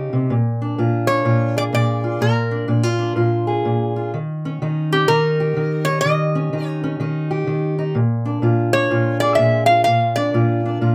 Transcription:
0.00 0.12 C#3 medium
0.00 0.29 C#4 soft
0.00 0.29 D#4 medium
0.00 0.30 G4 medium
0.13 0.30 C3 medium
0.30 0.78 A#2 medium
0.62 1.10 D4 medium
0.78 1.24 A#2 medium
0.78 1.25 F4 medium
1.07 2.21 D4 medium
1.07 1.57 C#5 loud
1.25 1.72 A#2 medium
1.25 2.03 F4 medium
1.57 2.20 G#4 medium
1.57 1.63 D5 medium
1.73 2.19 A#2 medium
1.73 2.24 D5 medium
2.04 2.20 F4 medium
2.21 2.67 A#2 medium
2.21 2.66 A#4 medium
2.51 2.67 D4 medium
2.68 3.14 A#2 medium
2.68 2.83 D4 medium
2.83 3.15 F4 medium
2.99 4.10 D4 medium
3.16 3.64 A#2 medium
3.16 3.95 F4 medium
3.47 4.11 G#4 medium
3.65 4.11 A#2 medium
3.96 4.11 F4 medium
4.14 4.61 D#3 medium
4.45 4.93 C#4 medium
4.62 5.09 D#3 medium
4.62 5.10 D#4 medium
4.92 6.03 C#4 medium
4.92 5.08 G4 medium
5.08 5.55 D#3 medium
5.08 5.87 D#4 medium
5.08 5.89 A#4 medium
5.40 7.29 G4 medium
5.57 6.02 D#3 medium
5.85 6.03 D#4 medium
5.85 6.00 C#5 loud
6.01 6.67 D#5 loud
6.05 6.52 D#3 medium
6.35 6.82 C#4 medium
6.53 6.98 D#3 medium
6.53 6.99 D#4 medium
6.67 6.94 C#5 loud
6.84 7.94 C#4 medium
7.00 7.46 D#3 medium
7.00 7.77 D#4 medium
7.31 7.96 G4 medium
7.47 7.93 D#3 medium
7.79 7.94 D#4 medium
7.95 8.42 A#2 medium
8.25 8.74 D4 medium
8.42 8.90 A#2 medium
8.42 8.91 F4 medium
8.73 9.85 D4 medium
8.73 9.20 C#5 medium
8.91 9.37 A#2 medium
8.91 9.69 F4 medium
9.20 9.85 G#4 medium
9.20 9.38 D5 medium
9.35 9.84 A#2 medium
9.35 9.66 E5 medium
9.66 10.34 F4 medium
9.66 9.83 F5 medium
9.84 10.33 A#2 medium
9.84 10.17 F5 loud
10.16 10.64 D4 medium
10.16 10.77 D5 medium
10.34 10.80 A#2 medium
10.34 10.81 F4 medium
10.66 10.94 D4 medium
10.81 10.94 A#2 medium
10.81 10.94 F4 medium

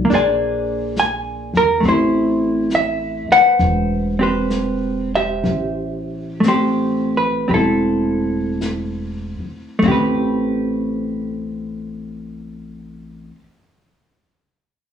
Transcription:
0.00 0.13 F4 medium
0.05 1.80 A#3 soft
0.10 1.49 A#1 medium
0.10 1.83 D4 soft
0.10 1.85 G#4 soft
0.10 brush sweep soft
0.10 snare soft
0.14 1.81 C5 medium
0.14 1.81 D5 medium
0.14 0.98 G#5 medium
0.96 1.57 G#5 medium
0.96 snare soft
0.96 hi-hat pedal soft
1.53 1.81 E2 medium
1.53 1.83 A#4 medium
1.53 snare soft
1.80 3.24 A1 medium
1.80 5.43 A3 soft
1.80 brush sweep soft
1.80 snare soft
1.85 3.31 C4 soft
1.85 3.32 E4 soft
1.85 2.69 C5 medium
2.70 snare soft
2.70 hi-hat pedal soft
2.75 3.27 E5 medium
3.29 4.19 B4 medium
3.29 4.21 C5 medium
3.29 4.16 F#5 medium
3.29 muted upright bass stroke soft
3.59 5.41 E1 medium
3.59 brush sweep soft
3.59 snare soft
4.19 5.16 C4 soft
4.19 5.15 G4 soft
4.19 5.15 B4 medium
4.19 5.14 C5 medium
4.50 snare soft
4.50 hi-hat pedal soft
5.15 6.44 G4 medium
5.15 6.47 C5 soft
5.15 6.48 E5 medium
5.44 7.44 A1 medium
5.44 brush sweep soft
5.44 snare soft
6.40 9.78 A3 soft
6.40 snare soft
6.40 hi-hat pedal soft
6.44 7.47 C4 soft
6.44 7.48 G4 soft
6.44 7.17 C5 medium
7.17 7.50 B4 medium
7.48 9.36 E1 medium
7.48 7.53 C4 soft
7.48 7.54 G4 soft
7.48 7.54 B4 soft
7.48 brush sweep soft
7.54 9.81 C4 soft
7.54 9.81 E4 soft
7.54 9.38 A4 medium
8.61 snare soft
8.61 hi-hat pedal soft
9.40 muted upright bass stroke soft
9.79 13.29 A1 medium
9.79 13.31 A3 medium
9.79 kick medium
9.79 floor tom medium
9.84 13.35 C4 medium
9.84 9.87 E4 medium
9.88 13.39 G4 medium
9.88 13.43 B4 medium

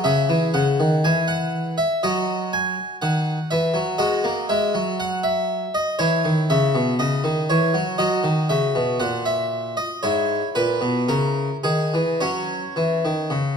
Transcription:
0.04 0.28 C#3 medium
0.04 1.99 G#4 soft
0.04 0.46 E5 loud
0.29 0.53 E3 medium
0.54 0.77 C#3 medium
0.54 0.96 F#5 loud
0.80 1.03 D#3 medium
1.04 1.76 E3 medium
1.04 1.29 G#5 loud
1.28 1.78 F#5 loud
1.78 2.03 E5 loud
2.03 2.75 F#3 medium
2.03 3.97 F#4 soft
2.03 2.53 D#5 medium
2.53 2.95 G#5 loud
3.02 3.38 D#3 medium
3.02 3.51 F#5 medium
3.51 3.75 E3 medium
3.51 4.00 E5 medium
3.74 3.98 F#3 medium
3.98 4.23 G#3 medium
3.98 5.95 F#4 soft
3.98 4.49 D#5 loud
4.24 4.48 A#3 medium
4.49 4.73 G#3 medium
4.49 4.99 E5 loud
4.74 5.64 F#3 medium
5.00 5.24 F#5 loud
5.23 5.74 E5 medium
5.75 6.00 D#5 loud
5.99 6.23 E3 medium
5.99 7.96 E4 soft
5.99 6.42 C#5 loud
6.25 6.49 D#3 medium
6.50 6.74 C#3 medium
6.50 6.92 E5 loud
6.75 6.98 B2 medium
6.99 7.23 C#3 medium
6.99 7.42 D#5 medium
7.24 7.48 D#3 medium
7.50 7.74 E3 medium
7.50 8.00 C#5 medium
7.74 7.98 F#3 medium
7.98 8.23 F#3 medium
7.98 9.99 F#4 soft
7.98 8.49 D#5 loud
8.24 8.48 D#3 medium
8.49 8.74 C#3 medium
8.49 9.00 E5 medium
8.75 8.99 B2 medium
9.00 9.74 A#2 medium
9.00 9.26 F#5 medium
9.26 9.77 E5 medium
9.77 10.03 D#5 loud
10.03 10.41 G#2 medium
10.03 12.17 E4 soft
10.03 10.47 C#5 medium
10.55 10.80 A#2 medium
10.55 11.07 B4 loud
10.81 11.06 B2 medium
11.08 11.48 C#3 medium
11.08 11.55 A#4 medium
11.64 11.91 D#3 medium
11.64 12.21 G#4 medium
11.94 12.20 E3 medium
12.21 12.61 F#3 medium
12.21 13.56 C#4 soft
12.21 13.56 C#5 medium
12.76 13.02 E3 medium
13.05 13.30 D#3 medium
13.30 13.56 C#3 medium

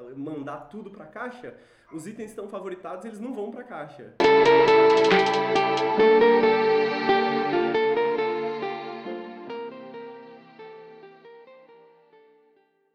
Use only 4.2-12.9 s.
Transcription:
4.20 5.96 C#3 medium
4.20 5.96 G3 medium
4.20 5.94 A3 medium
4.20 5.95 E4 medium
4.20 5.96 E4 medium
4.20 5.96 G4 medium
4.20 9.46 A4 medium
4.20 5.96 C#5 medium
4.24 4.42 A4 loud
4.24 closed hi-hat medium
4.46 4.64 A#4 medium
4.46 closed hi-hat medium
4.68 5.09 A4 medium
4.68 closed hi-hat medium
4.90 closed hi-hat soft
4.97 closed hi-hat medium
5.04 closed hi-hat medium
5.12 5.53 G4 medium
5.12 snare loud
5.12 clap medium
5.19 closed hi-hat medium
5.26 closed hi-hat medium
5.34 closed hi-hat medium
5.55 5.97 G4 medium
5.55 closed hi-hat medium
5.77 closed hi-hat medium
5.97 9.46 D3 medium
5.97 9.01 G3 medium
5.97 12.95 A#3 medium
5.97 9.02 D4 medium
5.97 7.73 G4 medium
5.97 6.18 A4 loud
5.97 9.02 A4 medium
6.02 9.03 A#3 medium
6.21 6.39 A#4 medium
6.43 6.84 A4 medium
7.09 7.50 G4 medium
7.53 7.71 F4 medium
7.74 9.48 F4 medium
7.74 7.93 A4 medium
7.97 8.15 A#4 medium
8.18 8.59 A4 medium
8.62 9.03 G4 medium
9.04 9.49 G3 medium
9.04 9.49 D4 soft
9.04 9.47 F4 medium
9.04 9.50 A4 soft
9.04 9.50 C5 medium
9.47 12.95 C3 medium
9.47 12.95 E3 medium
9.47 12.95 C4 medium
9.47 11.23 C4 medium
9.47 12.95 E4 medium
9.47 12.95 G4 medium
9.47 9.68 A#4 loud
9.52 12.95 A#3 medium
9.72 9.90 C5 medium
9.94 10.35 A#4 medium
10.59 11.00 A4 medium
11.03 11.21 G4 medium
11.25 12.95 D4 medium
11.25 11.43 A#4 loud
11.47 11.65 C5 medium
11.69 12.10 A#4 medium
12.13 12.54 A4 medium
12.56 12.95 G4 medium

